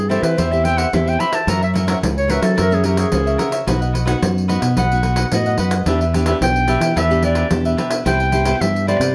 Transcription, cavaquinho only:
0.10 0.22 E4 medium
0.10 0.23 G4 medium
0.10 0.22 C5 medium
0.10 0.21 E5 medium
0.22 0.36 G4 soft
0.22 0.36 C5 soft
0.22 0.36 E5 soft
0.37 0.63 E4 medium
0.37 0.63 G4 medium
0.37 0.64 C5 medium
0.37 0.64 E5 medium
0.64 0.75 E4 soft
0.64 0.75 G4 soft
0.64 0.76 C5 medium
0.64 0.76 E5 medium
0.77 0.87 E4 medium
0.77 0.87 G4 medium
0.77 0.87 C5 medium
0.77 0.87 E5 medium
1.07 1.18 G4 soft
1.07 1.18 C5 soft
1.07 1.19 E5 soft
1.19 1.32 E4 medium
1.19 1.32 G4 medium
1.19 1.31 C5 medium
1.19 1.30 E5 medium
1.32 1.46 G4 soft
1.32 1.45 E5 medium
1.47 1.60 F#4 medium
1.47 1.60 A#4 medium
1.47 1.60 C#5 medium
1.47 1.60 E5 medium
1.61 1.73 A#4 soft
1.61 1.74 C#5 soft
1.61 1.74 E5 soft
1.74 1.86 F#4 medium
1.74 1.87 A#4 medium
1.74 1.87 C#5 medium
1.74 1.88 E5 medium
1.88 1.97 F#4 medium
1.88 1.97 A#4 medium
1.88 1.97 C#5 medium
1.88 1.98 E5 medium
2.29 2.42 F#4 medium
2.29 2.42 A#4 medium
2.29 2.42 C#5 medium
2.29 2.40 E5 medium
2.42 2.56 A#4 soft
2.42 2.56 C#5 soft
2.42 2.55 E5 soft
2.57 2.83 F#4 medium
2.57 2.84 A#4 medium
2.57 2.84 C#5 medium
2.57 2.84 E5 medium
2.84 2.96 F#4 medium
2.84 2.97 A#4 medium
2.84 2.97 C#5 medium
2.84 2.97 E5 medium
2.97 3.07 F#4 medium
2.97 3.07 A#4 medium
2.97 3.07 C#5 medium
2.97 3.07 E5 medium
3.26 3.37 A#4 soft
3.26 3.38 C#5 soft
3.26 3.38 E5 medium
3.38 3.51 F#4 medium
3.38 3.51 A#4 medium
3.38 3.51 C#5 medium
3.38 3.50 E5 medium
3.52 3.66 A#4 soft
3.52 3.65 C#5 soft
3.52 3.65 E5 medium
3.67 3.79 F#4 medium
3.67 3.80 B4 medium
3.67 3.80 D#5 medium
3.67 3.79 F#5 medium
3.81 3.92 B4 soft
3.81 3.93 D#5 soft
3.81 3.93 F#5 soft
3.93 4.04 F#4 medium
3.93 4.04 B4 medium
3.93 4.05 D#5 medium
3.93 4.05 F#5 medium
4.05 4.16 F#4 medium
4.05 4.16 B4 medium
4.05 4.16 D#5 medium
4.05 4.16 F#5 medium
4.48 4.61 F#4 medium
4.48 4.61 B4 medium
4.48 4.60 D#5 medium
4.48 4.59 F#5 medium
4.60 4.75 B4 soft
4.60 4.75 D#5 soft
4.60 4.74 F#5 medium
4.76 5.02 F#4 medium
4.76 5.02 B4 medium
4.76 5.03 D#5 medium
4.76 5.03 F#5 medium
5.03 5.15 F#4 soft
5.03 5.16 B4 soft
5.03 5.16 D#5 medium
5.03 5.16 F#5 medium
5.17 5.26 F#4 medium
5.17 5.26 B4 medium
5.17 5.27 D#5 medium
5.17 5.26 F#5 medium
5.46 5.58 B4 soft
5.46 5.58 D#5 soft
5.46 5.58 F#5 soft
5.58 5.71 F#4 medium
5.58 5.71 B4 medium
5.58 5.71 D#5 medium
5.58 5.70 F#5 medium
5.71 5.85 B4 soft
5.71 5.85 D#5 soft
5.71 5.85 F#5 soft
5.86 5.99 D4 medium
5.86 5.99 G4 medium
5.86 5.99 B4 medium
5.86 6.00 E5 medium
6.01 6.12 G4 soft
6.01 6.14 B4 soft
6.01 6.13 E5 soft
6.13 6.25 D4 medium
6.13 6.25 G4 medium
6.13 6.26 B4 medium
6.13 6.26 E5 medium
6.26 6.36 D4 medium
6.26 6.36 G4 medium
6.26 6.36 B4 medium
6.26 6.36 E5 medium
6.67 6.81 D4 medium
6.67 6.81 G4 medium
6.67 6.80 B4 medium
6.67 6.79 E5 medium
6.81 6.95 G4 soft
6.81 6.94 B4 soft
6.81 6.94 E5 medium
6.96 7.21 D4 medium
6.96 7.22 G4 medium
6.96 7.23 B4 medium
6.96 7.23 E5 medium
7.22 7.35 D4 medium
7.22 7.34 G4 medium
7.22 7.35 B4 medium
7.22 7.35 E5 medium
7.36 7.46 D4 medium
7.36 7.45 G4 medium
7.36 7.46 B4 medium
7.36 7.46 E5 medium
7.65 7.76 G4 soft
7.65 7.77 B4 soft
7.65 7.77 E5 medium
7.77 7.90 D4 medium
7.77 7.90 G4 medium
7.77 7.90 B4 medium
7.77 7.89 E5 medium
7.90 8.05 G4 soft
7.90 8.04 B4 soft
7.90 8.04 E5 medium
8.05 8.18 E4 medium
8.05 8.19 B4 medium
8.05 8.18 C5 medium
8.05 8.19 G5 medium
8.20 8.32 B4 soft
8.20 8.32 C5 soft
8.20 8.33 G5 medium
8.31 8.45 E4 medium
8.31 8.45 B4 medium
8.31 8.44 C5 medium
8.31 8.45 G5 medium
8.46 8.55 E4 medium
8.46 8.56 B4 medium
8.46 8.55 C5 medium
8.46 8.56 G5 medium
8.87 9.00 E4 medium
8.87 9.00 B4 medium
8.87 9.01 C5 medium
8.87 8.99 G5 medium
9.00 9.14 B4 medium
9.00 9.15 C5 soft
9.00 9.14 G5 soft

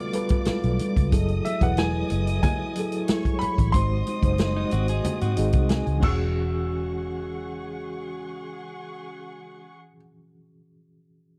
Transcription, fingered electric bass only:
0.48 muted fingered electric bass stroke medium
0.64 0.77 B1 medium
0.97 1.10 C#2 loud
1.13 1.39 F#1 loud
1.62 2.02 E1 medium
2.12 2.38 F#1 loud
3.42 muted fingered electric bass stroke soft
3.59 3.72 A1 loud
3.74 4.01 G#1 loud
4.23 4.64 F#1 medium
4.73 4.99 G#1 medium
5.22 5.35 G#2 medium
5.38 5.51 G#1 medium
5.54 5.81 C2 medium
5.87 6.00 C#2 medium
6.03 9.95 E1 loud

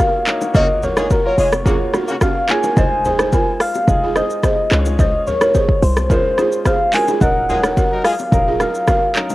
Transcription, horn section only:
0.55 0.66 C#3 loud
0.55 0.66 A#3 loud
0.55 0.66 F#4 loud
0.97 1.08 G#3 medium
0.97 1.08 F4 medium
0.97 1.08 G#4 medium
1.25 1.36 F#3 medium
1.25 1.35 F4 medium
1.25 1.35 A#4 loud
1.38 1.50 G#3 medium
1.38 1.50 F4 medium
1.38 1.50 G#4 medium
1.66 1.77 C#3 medium
1.66 1.77 A#3 medium
1.66 1.77 F#4 medium
2.08 2.16 C#3 medium
2.08 2.16 A#3 medium
2.08 2.16 F#4 medium
7.49 7.61 G#3 medium
7.49 7.61 F4 medium
7.49 7.61 G#4 medium
7.91 8.02 F#3 medium
7.91 8.02 D#4 medium
7.91 8.02 A#4 medium
8.05 8.13 G#3 medium
8.05 8.13 F4 medium
8.05 8.13 G#4 medium

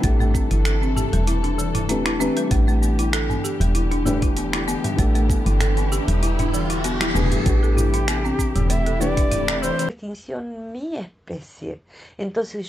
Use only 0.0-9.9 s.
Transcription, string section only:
0.00 2.47 C3 medium
0.00 2.47 E3 medium
0.00 2.47 A3 medium
0.04 2.49 A4 medium
2.51 7.42 D3 medium
2.51 7.42 B3 medium
2.51 7.42 G4 medium
4.98 7.43 E4 medium
7.46 9.89 C3 medium
7.46 9.89 A3 medium
7.46 9.89 E4 medium
7.46 9.89 G4 medium

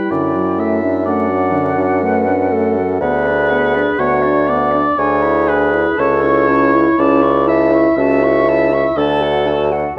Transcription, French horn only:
0.00 0.11 G3 medium
0.11 0.36 D3 medium
0.35 0.59 F#3 medium
0.58 0.83 A3 medium
0.82 1.07 D4 medium
1.06 1.31 A3 medium
1.29 1.55 F#3 medium
1.53 1.79 D3 medium
1.78 2.04 F#3 medium
2.02 2.28 A3 medium
2.26 2.53 D4 medium
2.51 2.78 A3 medium
2.77 3.01 F#3 medium
3.03 3.29 B3 medium
3.28 3.53 D4 medium
3.52 3.78 B3 medium
3.76 4.00 D4 medium
4.00 4.27 B3 medium
4.25 4.51 D4 medium
4.50 4.76 B3 medium
4.74 4.98 D4 medium
4.99 5.25 D4 medium
5.24 5.50 E4 medium
5.48 5.75 D4 medium
5.74 5.98 E4 medium
5.99 6.27 C#4 medium
6.25 6.51 E4 medium
6.49 6.76 C#4 medium
6.74 6.98 E4 medium
6.98 7.25 C#4 medium
7.23 7.49 E4 medium
7.47 7.73 C#4 medium
7.72 7.96 E4 medium
7.97 8.24 C#4 medium
8.22 8.48 E4 medium
8.46 8.73 C#4 medium
8.71 8.96 E4 medium
8.97 9.23 A4 medium
9.21 9.48 F#4 medium
9.47 9.73 A4 medium
9.71 9.98 F#4 medium

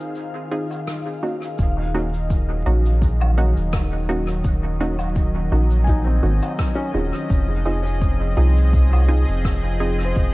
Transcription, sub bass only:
1.59 2.63 D#1 loud
2.66 3.53 A#1 medium
3.56 4.41 D#1 loud
4.45 5.49 D#1 medium
5.51 6.20 A#1 medium
6.23 6.40 G#1 loud
6.94 7.11 D#1 medium
7.30 8.34 F1 loud
8.37 9.24 C2 medium
9.28 10.13 F1 loud
10.16 10.33 F1 medium

